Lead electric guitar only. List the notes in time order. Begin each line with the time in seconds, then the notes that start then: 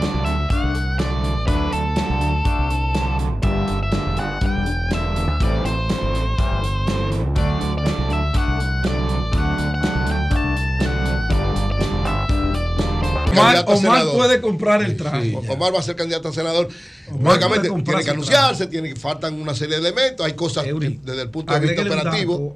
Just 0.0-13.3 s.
Already playing: D5
0.24 E5
0.50 F#5
0.99 D5
1.47 B4
1.73 A4
3.43 E5
3.83 E5
4.20 F#5
4.46 G5
4.94 E5
5.43 D5
5.66 C5
7.38 D5
7.78 D5
8.13 E5
8.38 F#5
8.87 D5
9.38 F#5
9.74 F#5
10.11 G5
10.36 A5
10.86 F#5
11.32 D5
11.71 D5
12.07 E5
12.55 D5
13.03 C5
13.26 D5